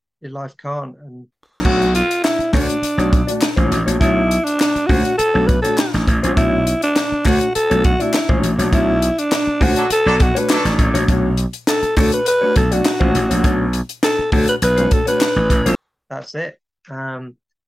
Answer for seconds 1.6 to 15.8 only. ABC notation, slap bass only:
X:1
M:4/4
L:1/16
Q:1/4=102
K:Bm
V:1 name="Slap bass" clef=bass
B,,,3 z3 D,, z2 B,,,2 z2 A,,, A,,, ^A,,, | B,,,3 z3 D,, z2 B,,,2 z2 A,,, A,,, ^A,,, | B,,,3 z3 D,, z2 B,,,2 z2 A,,, A,,, ^A,,, | B,,,3 z3 D,, z2 B,,,2 z2 A,,, A,,, ^A,,, |
B,,,3 z3 D,, z3 B,,,2 z A,,, A,,, ^A,,, | B,,,3 z3 D,, z B,,,2 z3 A,,, A,,, ^A,,, |]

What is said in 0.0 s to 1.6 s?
your life can't, and